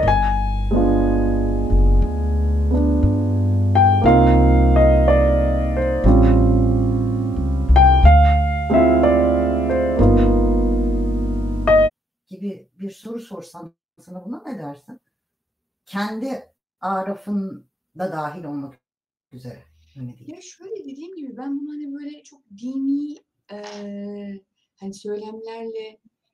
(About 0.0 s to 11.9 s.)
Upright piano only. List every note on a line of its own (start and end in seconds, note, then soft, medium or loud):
0.08 1.69 G#5 medium
0.71 4.02 G#3 soft
0.71 2.69 B3 soft
0.71 2.72 D4 soft
0.76 4.05 F4 soft
2.71 4.03 B3 soft
2.71 4.04 D4 soft
3.75 4.06 G5 medium
4.02 6.03 A#3 soft
4.02 6.04 C4 soft
4.02 6.04 D#4 soft
4.06 6.05 F4 soft
4.06 4.75 F5 medium
4.76 5.06 D#5 medium
5.08 5.76 D5 medium
5.77 6.03 C5 soft
6.05 8.02 G3 soft
6.05 8.03 C4 soft
6.05 8.03 C#4 soft
6.05 8.03 F4 soft
7.76 8.02 G5 medium
8.05 8.67 F5 medium
8.70 9.98 G#3 soft
8.70 9.99 C4 soft
8.74 10.00 E4 soft
8.74 10.00 F4 soft
8.74 9.00 E5 medium
9.03 9.65 D5 medium
9.70 9.97 C5 medium
9.96 11.90 A#3 soft
9.96 11.90 B3 soft
9.96 11.90 D#4 soft
10.01 11.90 F4 soft
11.67 11.90 D#5 medium